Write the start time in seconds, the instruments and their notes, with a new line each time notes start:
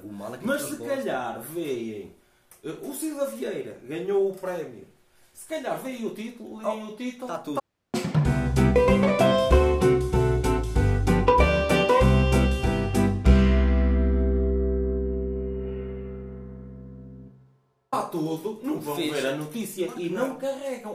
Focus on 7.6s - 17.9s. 7.94 snare
8.04 high tom
8.15 mid tom
8.25 upright bass C2, steel-string acoustic guitar C3 G3 B3 E4 G4, kick, open hi-hat
8.56 steel-string acoustic guitar C3 G3 B3 E4 G4, closed hi-hat
8.76 fiddle G4, hollow-body jazz guitar B4, open hi-hat
8.87 upright bass G1, steel-string acoustic guitar C3 G3 B3 E4 G4, fiddle G4, hollow-body jazz guitar C5, kick, open hi-hat
9.02 fiddle A4, hollow-body jazz guitar C#5
9.07 fiddle B4, hollow-body jazz guitar D5
9.18 steel-string acoustic guitar C3 G3 B3 E4 G4, fiddle C5, hollow-body jazz guitar E5, closed hi-hat
9.38 open hi-hat
9.50 upright bass D2, steel-string acoustic guitar D3 A3 C4 F#4 A4, fiddle F#4, hollow-body jazz guitar C5, kick, open hi-hat
9.81 upright bass C2, steel-string acoustic guitar D3 A3 C4 F#4 A4, closed hi-hat
10.01 open hi-hat
10.12 upright bass B1, steel-string acoustic guitar D3 A3 C4 F#4 A4, kick, open hi-hat
10.43 upright bass A1, steel-string acoustic guitar D3 A3 C4 F#4 A4, closed hi-hat
10.63 open hi-hat
10.75 upright bass G1, steel-string acoustic guitar D3 F3 B3 D4 G4, kick, open hi-hat
11.07 steel-string acoustic guitar D3 F3 B3 D4 G4, closed hi-hat
11.27 fiddle G4, hollow-body jazz guitar B4
11.38 upright bass D2, steel-string acoustic guitar D3 F3 B3 D4 G4, fiddle G4, hollow-body jazz guitar D5, kick, open hi-hat
11.69 steel-string acoustic guitar D3 F3 B3 D4 G4, fiddle G4, hollow-body jazz guitar D5, closed hi-hat
11.89 fiddle G4, hollow-body jazz guitar C5, open hi-hat
12.00 upright bass C2, steel-string acoustic guitar C3 G3 B3 E4 G4, kick, open hi-hat
12.32 steel-string acoustic guitar C3 G3 B3 E4 G4, closed hi-hat
12.51 open hi-hat
12.62 upright bass G1, steel-string acoustic guitar C3 G3 B3 E4 G4, kick, open hi-hat
12.94 steel-string acoustic guitar C3 G3 B3 E4 G4, closed hi-hat
13.24 upright bass C2, steel-string acoustic guitar C3 G3 B3 E4 G4, kick, crash
13.45 cymbal swell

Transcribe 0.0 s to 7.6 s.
O mal é que Mas se calhar veem eh, o da Vieira ganhou o prémio. Se calhar veem o título, leem o título, tá tudo.